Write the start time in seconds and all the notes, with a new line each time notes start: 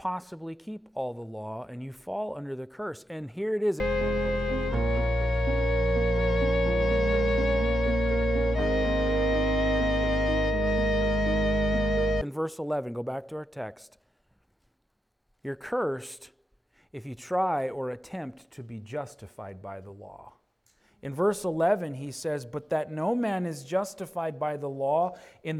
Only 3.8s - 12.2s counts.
Already playing: F1 C3 G#3 C4 G#4 C5
4.01 G#3
4.25 C5
4.49 C4
4.72 A#1 A#2 A#4 C#5
4.97 A#3
5.21 A#4
5.47 C#4
5.70 F3
5.95 A#3
6.18 A#4
6.41 C#4
6.65 F3 G#3
6.90 A#3
7.13 A#4
7.37 C#4
7.62 A#3
7.86 A#3
8.11 A#4
8.35 C#4
8.58 G#1 G#2 C4 A#4 D#5
8.84 A#3
9.08 A#4
9.32 D#4
9.80 A#3
10.04 A#4
10.28 D#4
10.52 D#3 G#3
10.76 A#3
11.01 A#4
11.26 D#4
11.73 A#3
11.97 A#4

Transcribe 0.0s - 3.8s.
possibly keep all the law, and you fall under the curse. And here it is